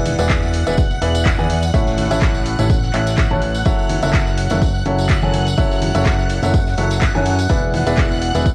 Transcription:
Already playing: E1 E3 E4 G#4 B4 D5 E5 F#5 F#6
0.06 closed hi-hat, open hi-hat, high conga
0.19 E1 E3 E4 G#4 B4 D5 E5, closed hi-hat, tambourine
0.30 kick, snare, clap, closed hi-hat, tambourine
0.43 tambourine
0.53 closed hi-hat, open hi-hat
0.66 E1 E3 E4 G#4 B4 D5 E5, snare, closed hi-hat, tambourine, high conga
0.77 kick, closed hi-hat, tambourine
0.91 tambourine
1.02 E1 E3 E4 G#4 B4 D5 E5, closed hi-hat, open hi-hat
1.15 closed hi-hat, tambourine
1.25 kick, snare, clap, closed hi-hat, tambourine
1.38 E2 E3 E4 G#4 B4 D5 G#5, tambourine, high conga
1.50 closed hi-hat, open hi-hat
1.62 closed hi-hat, tambourine
1.74 A1 A2 C#4 E4 A4 C#5 E5, kick, closed hi-hat, tambourine
1.86 snare, tambourine
1.97 open hi-hat, high conga
2.11 A1 A2 C#4 E4 A4 C#5 E5, closed hi-hat, tambourine
2.22 kick, snare, clap, closed hi-hat, tambourine
2.34 tambourine
2.46 closed hi-hat, open hi-hat
2.59 A1 A2 C#4 E4 A4 C#5 E5, snare, closed hi-hat, tambourine, high conga
2.70 kick, closed hi-hat, tambourine
2.83 snare, tambourine
2.94 A1 A2 C#4 E4 A4 C#5 E5, clap, closed hi-hat, open hi-hat
3.07 snare, closed hi-hat, tambourine
3.17 kick, snare, clap, closed hi-hat, tambourine
3.31 A1 A2 C#4 E4 A4 C#5 A5, tambourine, high conga
3.42 closed hi-hat, open hi-hat
3.54 open hi-hat, tambourine
3.65 F#1 F#3 E4 F#4 A4 C#5 E5 F#5 F#6, kick, closed hi-hat, tambourine
3.79 tambourine
3.90 closed hi-hat, open hi-hat, high conga
4.03 F#1 F#3 E4 F#4 A4 C#5 E5, closed hi-hat, tambourine
4.13 kick, snare, clap, closed hi-hat, tambourine
4.27 tambourine
4.38 closed hi-hat, open hi-hat
4.50 F#1 F#3 E4 F#4 A4 C#5 E5, snare, closed hi-hat, tambourine, high conga
4.62 kick, closed hi-hat, tambourine
4.75 tambourine
4.85 F#1 F#3 E4 F#4 A4 C#5 E5, closed hi-hat, open hi-hat
4.98 closed hi-hat, tambourine
5.09 kick, snare, clap, closed hi-hat, tambourine
5.22 F#1 F#3 E4 F#4 A4 C#5 G#5, tambourine, high conga
5.34 closed hi-hat, open hi-hat
5.47 closed hi-hat, tambourine
5.58 F#1 F#3 E4 F#4 A4 C#5 E5, kick, closed hi-hat, tambourine
5.71 snare, tambourine
5.82 open hi-hat, high conga
5.95 F#1 F#3 E4 F#4 A4 C#5 E5, closed hi-hat, tambourine
6.05 kick, snare, clap, closed hi-hat, tambourine
6.19 tambourine
6.29 closed hi-hat, open hi-hat
6.42 F#1 F#3 E4 F#4 A4 C#5 E5, snare, closed hi-hat, tambourine, high conga
6.54 kick, closed hi-hat, tambourine
6.66 snare, tambourine
6.78 F#1 F#3 E4 F#4 A4 C#5 E5, closed hi-hat, open hi-hat
6.91 snare, closed hi-hat, tambourine
7.01 kick, snare, clap, closed hi-hat, tambourine
7.15 F#2 F#3 E4 F#4 A4 C#5 G#5, tambourine, high conga
7.26 closed hi-hat, open hi-hat
7.39 open hi-hat, tambourine
7.49 E1 E3 E4 G#4 B4 D5 E5, kick, closed hi-hat, tambourine
7.63 tambourine
7.74 closed hi-hat, open hi-hat, high conga
7.86 E1 E3 E4 G#4 B4 D5 E5, closed hi-hat, tambourine
7.97 kick, snare, clap, closed hi-hat, tambourine
8.11 tambourine
8.22 closed hi-hat, open hi-hat
8.34 E1 E3 E4 G#4 B4 D5 E5, snare, closed hi-hat, tambourine, high conga
8.46 kick, closed hi-hat, tambourine

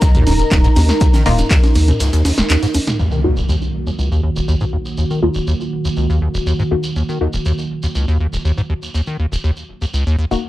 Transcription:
Already playing: D#4 A#4 A#5
0.02 C#2, kick, closed hi-hat, shaker, shekere
0.15 D#2, closed hi-hat, mid tom, shekere
0.27 D#1 D#2, open hi-hat, high conga, shaker
0.39 D#1, closed hi-hat, shekere
0.51 D#1 D#2, kick, snare, clap, closed hi-hat, high conga, shaker, shekere
0.64 G#2, closed hi-hat, shekere
0.76 D#2, snare, open hi-hat, high conga, shaker
0.89 snare, closed hi-hat, shekere
1.00 D#2, kick, closed hi-hat, shaker, shekere
1.13 D#3, snare, closed hi-hat, high conga, shekere, shaker
1.26 D#1 D#2 A#3 D#4 F4, snare, mid tom, open hi-hat
1.38 D#1, closed hi-hat, high conga, shekere, shaker
1.50 D#2, kick, snare, clap, closed hi-hat, shekere, shaker
1.63 snare, closed hi-hat, high conga, shekere
1.75 D#2, snare, open hi-hat, shaker
1.88 D#2, closed hi-hat, mid tom, high conga, shekere
2.00 C#2, snare, closed hi-hat, shekere, shaker
2.13 D#2, closed hi-hat, shekere
2.25 D#2, snare, open hi-hat, high conga, shaker
2.38 D#1, snare, closed hi-hat, shekere
2.50 D#2, snare, clap, closed hi-hat, high conga, shekere, shaker
2.63 G#2, snare, closed hi-hat, shekere
2.74 D#2, open hi-hat, high conga, shaker
2.87 snare, closed hi-hat, mid tom, shekere
2.99 D#2 D#3 A#3 F#4, crash, impact, shekere
3.11 D#3, shekere
3.24 D#2 A#3 D#4 F#4
3.37 D#1, shekere
3.49 D#2, shekere
3.62 shekere
3.87 D#2, shekere
3.99 C#2, shekere
4.11 D#2, shekere
4.23 D#2
4.36 D#1, shekere
4.48 D#2, shekere
4.61 G#2, shekere
4.73 D#2
4.85 shekere
4.97 D#2, shekere
5.10 D#3, shekere
5.23 D#2 A#3 D#4 F4
5.34 D#1, shekere
5.47 D#2, shekere
5.61 shekere
5.85 D#2, shekere
5.96 C#2, shekere
6.10 D#2, shekere
6.22 D#2
6.35 D#1, shekere
6.47 D#2, shekere
6.59 G#2, shekere
6.71 D#2 A#3 D#4 F#4
6.83 shekere
6.96 D#2, shekere
7.09 D#3, shekere
7.21 D#2 A#3 D#4 F#4
7.33 D#1, shekere
7.45 D#2, shekere
7.58 shekere
7.83 D#2, shekere
7.95 C#2, shekere
8.08 D#2, shekere
8.20 D#2
8.33 D#1, shekere
8.45 D#2, shekere
8.57 G#2, shekere
8.70 D#2
8.83 shekere
8.94 D#2, shekere
9.07 D#3, shekere
9.19 D#2
9.32 D#1, shekere
9.44 D#2, shekere
9.56 shekere
9.82 D#2, shekere
9.94 C#2, shekere
10.06 D#2, shekere
10.31 D#1 A#3 D#4 F#4, shekere

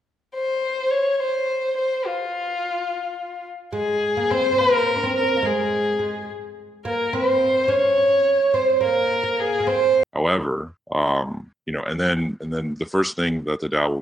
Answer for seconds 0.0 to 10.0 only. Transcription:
0.34 C5
0.91 C#5
1.13 C#5
1.20 C5
1.77 C5
2.06 F4
3.73 G#3 G#4
4.17 A#3
4.31 C4 C5
4.53 C4
4.58 A#3 A#4
4.96 C#4
5.03 C4
5.17 A#4
5.36 A#3
5.43 G#3 G#4
5.99 G#3
6.85 A#3 A#4
7.13 C4 C5
7.68 C#4 C#5
8.54 C4 C5
8.81 A#3 A#4
9.23 A#3
9.40 G#4
9.60 A#3
9.67 C4 C5

